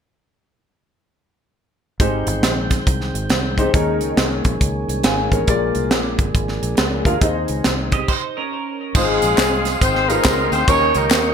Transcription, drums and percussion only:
2.00 kick loud
2.00 closed hi-hat medium
2.27 closed hi-hat medium
2.43 snare medium
2.43 closed hi-hat medium
2.71 kick medium
2.71 snare soft
2.71 closed hi-hat medium
2.87 kick medium
2.87 closed hi-hat medium
3.01 snare soft
3.15 closed hi-hat medium
3.30 snare loud
3.30 closed hi-hat medium
3.58 kick medium
3.58 closed hi-hat medium
3.74 kick loud
3.74 closed hi-hat medium
4.01 closed hi-hat medium
4.17 snare medium
4.17 closed hi-hat medium
4.45 kick medium
4.45 closed hi-hat medium
4.61 kick medium
4.61 closed hi-hat medium
4.89 closed hi-hat medium
5.03 snare loud
5.03 closed hi-hat medium
5.32 kick medium
5.32 closed hi-hat medium
5.47 kick loud
5.47 closed hi-hat medium
5.75 closed hi-hat medium
5.91 snare loud
5.91 closed hi-hat medium
6.19 kick medium
6.19 closed hi-hat medium
6.35 kick medium
6.35 closed hi-hat medium
6.48 snare soft
6.63 closed hi-hat medium
6.77 snare loud
6.77 closed hi-hat medium
7.05 kick medium
7.05 closed hi-hat medium
7.21 kick loud
7.21 closed hi-hat medium
7.48 closed hi-hat medium
7.64 snare medium
7.64 closed hi-hat medium
7.92 kick medium
7.92 closed hi-hat medium
8.08 kick medium
8.08 crash medium
8.95 kick loud
8.95 crash loud
8.95 tambourine medium
9.22 closed hi-hat medium
9.22 tambourine medium
9.38 snare loud
9.38 clap loud
9.38 closed hi-hat medium
9.38 tambourine loud
9.65 snare soft
9.65 closed hi-hat medium
9.65 tambourine medium
9.81 kick loud
9.81 closed hi-hat loud
9.81 tambourine medium
9.95 snare soft
10.10 closed hi-hat medium
10.10 tambourine medium
10.24 kick medium
10.24 snare loud
10.24 clap loud
10.24 closed hi-hat medium
10.24 tambourine loud
10.52 closed hi-hat medium
10.52 tambourine medium
10.68 kick loud
10.68 closed hi-hat loud
10.68 tambourine medium
10.95 closed hi-hat medium
10.95 tambourine medium
11.11 snare loud
11.11 clap loud
11.11 closed hi-hat medium
11.11 tambourine loud

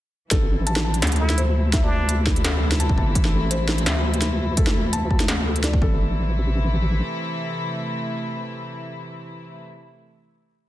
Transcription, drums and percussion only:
0.31 kick loud
0.31 snare medium
0.31 closed hi-hat medium
0.67 closed hi-hat medium
0.76 snare medium
0.94 closed hi-hat soft
1.02 snare loud
1.02 closed hi-hat medium
1.07 closed hi-hat medium
1.12 closed hi-hat medium
1.16 closed hi-hat soft
1.30 snare medium
1.30 closed hi-hat soft
1.38 closed hi-hat medium
1.73 kick loud
1.73 snare medium
1.73 closed hi-hat medium
2.09 closed hi-hat medium
2.27 kick medium
2.27 snare medium
2.36 closed hi-hat soft
2.44 snare loud
2.44 closed hi-hat medium
2.72 snare medium
2.72 closed hi-hat soft
2.80 closed hi-hat medium
2.89 kick loud
2.98 kick medium
3.15 kick loud
3.15 closed hi-hat medium
3.25 snare medium
3.51 closed hi-hat medium
3.69 snare medium
3.78 closed hi-hat soft
3.86 snare loud
3.86 closed hi-hat medium
4.14 closed hi-hat soft
4.22 snare soft
4.22 closed hi-hat medium
4.57 kick loud
4.57 closed hi-hat medium
4.67 snare medium
4.93 closed hi-hat medium
5.11 kick medium
5.20 snare medium
5.20 closed hi-hat soft
5.28 snare loud
5.28 closed hi-hat medium
5.56 closed hi-hat soft
5.64 snare medium
5.64 closed hi-hat medium
5.73 kick loud
5.82 kick loud

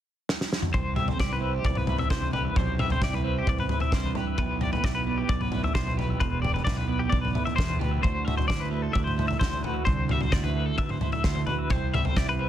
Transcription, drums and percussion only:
0.29 snare medium
0.41 snare medium
0.53 snare medium
0.62 mid tom medium
0.74 kick loud
0.74 floor tom medium
0.96 floor tom medium
0.96 mid tom medium
1.08 floor tom medium
1.19 kick medium
1.19 snare medium
1.19 mid tom medium
1.64 kick loud
1.64 floor tom medium
1.75 mid tom medium
1.87 floor tom medium
1.87 mid tom medium
1.98 floor tom medium
2.10 kick loud
2.10 snare medium
2.22 floor tom medium
2.33 floor tom medium
2.56 kick medium
2.56 floor tom medium
2.79 floor tom medium
2.79 mid tom medium
2.90 floor tom medium
3.02 kick loud
3.02 snare medium
3.02 mid tom medium
3.13 floor tom medium
3.47 kick loud
3.47 floor tom medium
3.58 mid tom medium
3.69 floor tom medium
3.69 mid tom medium
3.80 floor tom medium
3.92 kick loud
3.92 snare medium
4.04 floor tom medium
4.15 floor tom medium
4.38 kick loud
4.38 floor tom medium
4.61 floor tom medium
4.61 mid tom medium
4.73 floor tom medium
4.84 kick loud
4.84 snare medium
4.84 mid tom medium
5.29 kick loud
5.29 floor tom medium
5.41 mid tom medium
5.52 floor tom medium
5.52 mid tom medium
5.64 floor tom medium
5.75 kick loud
5.75 snare medium
5.87 floor tom medium
5.99 floor tom medium
6.21 kick loud
6.21 floor tom medium
6.45 floor tom medium
6.45 mid tom medium
6.56 floor tom medium
6.67 kick loud
6.67 snare medium
6.67 mid tom medium
6.78 floor tom medium
7.12 kick loud
7.12 floor tom medium
7.25 mid tom medium
7.35 floor tom medium
7.35 mid tom medium
7.47 floor tom medium
7.58 kick loud
7.58 snare medium
7.70 floor tom medium
7.81 floor tom medium
8.04 kick loud
8.04 floor tom medium
8.28 floor tom medium
8.28 mid tom medium
8.38 floor tom medium
8.50 kick medium
8.50 snare medium
8.50 mid tom medium
8.95 kick loud
8.95 floor tom medium
9.07 mid tom medium
9.19 floor tom medium
9.19 mid tom medium
9.31 floor tom medium
9.41 kick loud
9.41 snare medium
9.53 floor tom medium
9.64 floor tom medium
9.86 kick loud
9.86 floor tom medium
10.09 floor tom medium
10.09 mid tom medium
10.21 floor tom medium
10.32 kick loud
10.32 snare medium
10.32 mid tom medium
10.44 floor tom medium
10.78 kick loud
10.78 floor tom medium
10.89 mid tom medium
11.01 floor tom medium
11.01 mid tom medium
11.12 floor tom medium
11.24 kick loud
11.24 snare medium
11.35 floor tom medium
11.47 floor tom medium
11.70 kick loud
11.70 floor tom medium
11.94 floor tom medium
11.94 mid tom medium
12.05 floor tom medium
12.16 kick loud
12.16 snare medium
12.16 mid tom medium

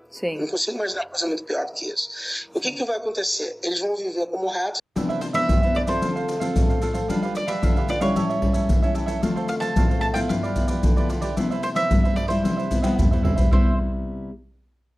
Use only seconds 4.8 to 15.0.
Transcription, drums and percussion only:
4.96 pandeiro medium
4.96 maracas medium
4.96 surdo medium
5.10 pandeiro soft
5.10 maracas soft
5.22 pandeiro medium
5.22 maracas medium
5.34 pandeiro medium
5.34 maracas medium
5.49 pandeiro medium
5.49 maracas medium
5.49 surdo medium
5.63 pandeiro soft
5.63 maracas soft
5.75 pandeiro medium
5.87 pandeiro medium
5.87 maracas medium
6.02 pandeiro medium
6.02 maracas medium
6.02 surdo soft
6.17 pandeiro soft
6.17 maracas soft
6.29 pandeiro medium
6.29 maracas medium
6.41 pandeiro medium
6.41 maracas medium
6.56 pandeiro medium
6.56 maracas medium
6.56 surdo medium
6.70 pandeiro soft
6.70 maracas soft
6.82 pandeiro medium
6.82 maracas medium
6.95 pandeiro medium
6.95 maracas medium
7.10 pandeiro medium
7.10 maracas medium
7.10 surdo medium
7.23 pandeiro soft
7.23 maracas soft
7.35 pandeiro medium
7.35 maracas medium
7.48 pandeiro medium
7.48 maracas medium
7.63 pandeiro medium
7.63 maracas medium
7.63 surdo medium
7.77 pandeiro soft
7.77 maracas soft
7.89 pandeiro medium
7.89 maracas medium
8.01 pandeiro medium
8.01 maracas medium
8.16 pandeiro medium
8.16 maracas medium
8.16 surdo soft
8.30 pandeiro soft
8.30 maracas soft
8.42 pandeiro medium
8.42 surdo medium
8.54 pandeiro medium
8.54 maracas medium
8.69 pandeiro medium
8.69 maracas medium
8.69 surdo medium
8.83 pandeiro soft
8.83 maracas soft
8.95 pandeiro soft
8.95 maracas medium
9.08 pandeiro medium
9.08 maracas medium
9.23 pandeiro medium
9.23 maracas medium
9.23 surdo medium
9.37 pandeiro soft
9.37 maracas soft
9.48 pandeiro medium
9.48 maracas medium
9.62 pandeiro medium
9.62 maracas medium
9.76 pandeiro medium
9.76 maracas medium
9.76 surdo medium
9.91 pandeiro soft
9.91 maracas soft
10.03 pandeiro medium
10.15 pandeiro medium
10.15 maracas medium
10.30 pandeiro medium
10.30 maracas medium
10.30 surdo soft
10.44 pandeiro soft
10.44 maracas soft
10.56 pandeiro medium
10.56 maracas medium
10.56 surdo medium
10.68 pandeiro medium
10.68 maracas medium
10.83 pandeiro medium
10.83 maracas medium
10.83 surdo medium
10.97 pandeiro soft
10.97 maracas soft
11.10 pandeiro medium
11.10 maracas medium
11.22 pandeiro medium
11.22 maracas medium
11.37 pandeiro medium
11.37 maracas medium
11.37 surdo medium
11.51 pandeiro soft
11.51 maracas soft
11.63 pandeiro medium
11.63 maracas medium
11.76 pandeiro medium
11.76 maracas medium
11.91 pandeiro medium
11.91 maracas medium
11.91 surdo medium
12.05 pandeiro soft
12.05 maracas soft
12.17 pandeiro medium
12.30 pandeiro medium
12.30 maracas medium
12.45 pandeiro medium
12.45 maracas medium
12.45 surdo soft
12.59 pandeiro soft
12.59 maracas soft
12.71 pandeiro medium
12.71 maracas medium
12.71 surdo medium
12.84 pandeiro medium
12.84 tamborim medium
12.84 maracas medium
12.99 surdo medium
12.99 pandeiro medium
12.99 maracas medium
12.99 surdo medium
13.13 pandeiro soft
13.13 maracas soft
13.25 surdo medium
13.25 pandeiro medium
13.38 pandeiro soft
13.38 maracas medium
13.38 surdo medium
13.52 surdo medium

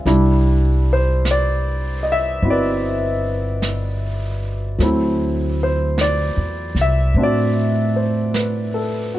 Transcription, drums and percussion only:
0.06 brush sweep soft
0.06 snare soft
1.25 brush sweep soft
1.25 snare soft
1.25 hi-hat pedal medium
2.44 brush sweep soft
3.62 brush sweep soft
3.62 snare soft
3.62 hi-hat pedal soft
4.80 brush sweep soft
4.80 snare soft
5.98 brush sweep soft
5.98 snare soft
5.98 hi-hat pedal soft
6.76 snare soft
7.16 brush sweep soft
8.34 brush sweep soft
8.34 snare soft
8.34 hi-hat pedal soft

